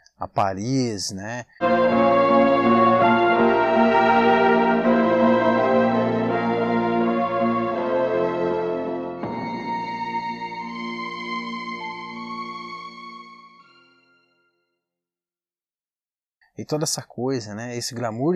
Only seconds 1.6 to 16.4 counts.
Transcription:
Already playing: A#1 A#2 A#3 F4 C5 F5 C6 D6
1.90 A#2 C#4 C#5 E6, taiko
2.28 A#3
2.64 A#2 F#4
3.01 A#2 F4 F5 A5, taiko
3.38 A#1 A#2 G4 A#4 E5, taiko
3.74 A#3 G4
4.11 A#2
4.48 A#2, taiko
4.84 A#2 E4 C5 E5
5.20 A#3 A#5
5.56 A#2 G4
5.92 A#2 C4 A4
6.29 A#2 C#4 A#4 F5
6.66 A#3 F4 C5
7.03 A#2 C#5 F5
7.40 A#2
7.76 F1 F2 A4 C5 E5
8.13 F3
8.50 F2
8.87 F2
9.21 A#1 A#2 A#5 C7 C#7, impact
9.59 A#5
10.70 C6
11.80 A5
12.16 C#6
12.76 D7
13.62 F1 F2 F6

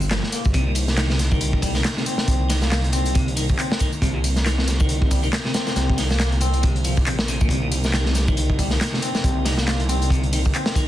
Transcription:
Already playing: G1
0.01 tambourine
0.11 F3, snare, clap, closed hi-hat, tambourine
0.23 snare
0.32 A#3, closed hi-hat, ride, tambourine
0.45 G1, kick, tambourine
0.54 C2 C3 A#3 D#4, kick, closed hi-hat, tambourine
0.67 A#2
0.75 closed hi-hat, ride, tambourine
0.88 snare, tambourine
0.97 D#3, snare, clap, closed hi-hat, tambourine
1.10 C3, snare
1.19 snare, closed hi-hat, ride, tambourine
1.31 D#3, kick, tambourine
1.41 closed hi-hat, tambourine
1.53 kick
1.62 G3, kick, closed hi-hat, ride, tambourine
1.75 D#3, snare, tambourine
1.84 snare, clap, closed hi-hat, tambourine
1.97 C3, snare
2.06 C4, closed hi-hat, ride, tambourine
2.18 snare, tambourine
2.28 C2, kick, closed hi-hat, tambourine
2.50 D#3, snare, closed hi-hat, ride, tambourine
2.62 A#3, snare, tambourine
2.71 A#3, snare, clap, closed hi-hat, tambourine
2.84 closed hi-hat
2.93 C4, closed hi-hat, ride, tambourine
3.06 closed hi-hat, tambourine
3.15 C3, kick, closed hi-hat, tambourine
3.28 closed hi-hat
3.36 D#3, closed hi-hat, ride, tambourine
3.49 kick, tambourine
3.58 C4, clap, closed hi-hat, tambourine
3.72 snare
3.79 D#3, kick, closed hi-hat, ride, tambourine
3.93 tambourine
4.02 C2 C3 C4, kick, closed hi-hat, tambourine
4.14 A#2
4.24 closed hi-hat, ride, tambourine
4.36 snare, tambourine
4.45 D#3, snare, clap, closed hi-hat, tambourine
4.58 C3, snare
4.68 snare, closed hi-hat, ride, tambourine
4.80 D#3, kick, tambourine
4.89 closed hi-hat, tambourine
5.02 kick
5.11 G3, kick, closed hi-hat, ride, tambourine
5.23 D#3, tambourine
5.33 snare, clap, closed hi-hat, tambourine
5.45 C3, snare
5.54 C4, snare, closed hi-hat, ride, tambourine
5.67 snare, tambourine
5.76 C2, snare, closed hi-hat, tambourine
5.90 kick
5.98 D#3, snare, closed hi-hat, ride, tambourine
6.10 A#3, snare, tambourine
6.19 A#3, snare, clap, closed hi-hat, tambourine
6.32 closed hi-hat
6.41 C4, closed hi-hat, ride, tambourine
6.53 closed hi-hat, tambourine
6.63 C3, kick, closed hi-hat, tambourine
6.76 closed hi-hat
6.84 F3, closed hi-hat, ride, tambourine
6.97 kick, tambourine
7.06 A#1 C3, clap, closed hi-hat, tambourine
7.19 snare
7.28 C3, closed hi-hat, ride, tambourine
7.41 A#2, kick, tambourine
7.49 C2 C3 D#4, kick, closed hi-hat, tambourine
7.63 A#2
7.72 closed hi-hat, ride, tambourine
7.84 snare, tambourine
7.93 D#3, snare, clap, closed hi-hat, tambourine
8.06 C3, snare
8.15 snare, closed hi-hat, ride, tambourine
8.28 D#3, kick, tambourine
8.37 closed hi-hat, tambourine
8.50 kick
8.59 G3, kick, closed hi-hat, ride, tambourine
8.71 D#3, snare, tambourine
8.81 snare, clap, closed hi-hat, tambourine
8.93 C3, snare
9.02 C4, closed hi-hat, ride, tambourine
9.15 snare, tambourine
9.24 C2, kick, closed hi-hat, tambourine
9.45 D#3, snare, closed hi-hat, ride, tambourine
9.58 A#3, snare, tambourine
9.67 A#3, snare, clap, closed hi-hat, tambourine
9.80 closed hi-hat
9.89 C4, closed hi-hat, ride, tambourine
10.02 closed hi-hat, tambourine
10.10 C3, kick, closed hi-hat, tambourine
10.23 closed hi-hat
10.33 D#3, closed hi-hat, ride, tambourine
10.45 kick, tambourine
10.54 C4, clap, closed hi-hat, tambourine
10.66 snare
10.76 D#3, kick, closed hi-hat, ride, tambourine

